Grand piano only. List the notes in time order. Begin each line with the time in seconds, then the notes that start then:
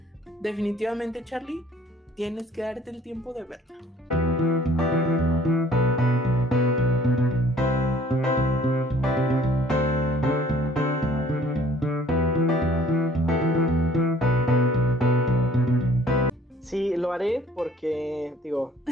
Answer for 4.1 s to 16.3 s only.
Already playing: B3 E4 F#4 G4 B4
4.79 B3 E4 F#4 G4 D5
5.71 B3 D4 F#4 A4 B4
5.98 B3 D4 F#4 A4 B4
6.51 B3 D4 F#4 A4 B4
7.57 C4 E4 G4 B4 C5
8.23 C4 E4 G4 B4 C5
9.03 C4 E4 G4 B4 D5
9.69 C4 D4 F#4 A4 C5
10.23 C4 D4 F#4 A4 C5
10.76 C4 D4 F#4 A4 C5
12.09 B3 E4 F#4 G4 B4
12.48 B3 E4 F#4 G4 D5
13.28 B3 E4 F#4 G4 A4
14.21 B3 D4 F#4 A4 B4
14.47 B3 D4 F#4 A4 B4
15.00 B3 D4 F#4 A4 B4
16.07 B3 C4 E4 G4 B4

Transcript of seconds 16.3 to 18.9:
Sí, lo haré porque, digo,